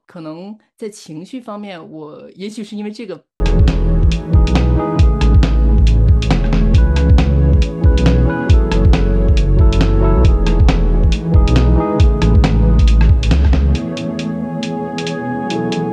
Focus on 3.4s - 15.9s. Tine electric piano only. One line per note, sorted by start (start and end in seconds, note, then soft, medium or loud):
3.40 4.29 E3 medium
3.40 4.31 D#4 medium
3.40 4.33 G#4 loud
4.31 4.74 E3 medium
4.31 4.75 D#4 medium
4.35 4.76 G#4 medium
4.75 4.96 E3 medium
4.75 4.97 D#4 medium
4.79 4.98 G#4 loud
4.95 6.04 C#3 medium
4.95 6.06 A3 medium
5.03 6.09 G#4 loud
6.70 7.80 E3 medium
6.74 7.82 C#4 medium
6.74 7.84 B4 loud
7.82 8.24 E3 medium
7.82 8.25 C#4 medium
7.82 8.26 B4 medium
8.26 8.46 E3 medium
8.26 8.47 C#4 medium
8.30 8.48 B4 loud
8.46 9.55 F#3 medium
8.46 9.57 E4 medium
8.54 9.59 A4 loud
9.57 9.99 F#3 medium
9.57 10.01 E4 medium
9.61 10.02 A4 loud
10.01 10.22 F#3 medium
10.01 10.23 E4 medium
10.01 10.23 A4 loud
10.20 11.30 E3 medium
10.20 11.32 D#4 medium
10.28 11.34 G#4 loud
11.32 11.75 E3 medium
11.32 11.76 D#4 medium
11.32 11.77 G#4 loud
11.76 11.97 E3 medium
11.76 11.98 D#4 medium
11.80 11.99 G#4 loud
11.96 13.05 C#3 medium
11.96 13.07 A3 medium
12.04 13.09 G#4 loud
13.71 15.46 B3 medium
13.75 15.48 E4 medium
13.75 15.50 C#5 medium
15.47 15.93 F#3 medium
15.51 15.93 E4 medium
15.51 15.93 A4 medium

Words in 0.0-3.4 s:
可能在情绪方面，我也许是因为这个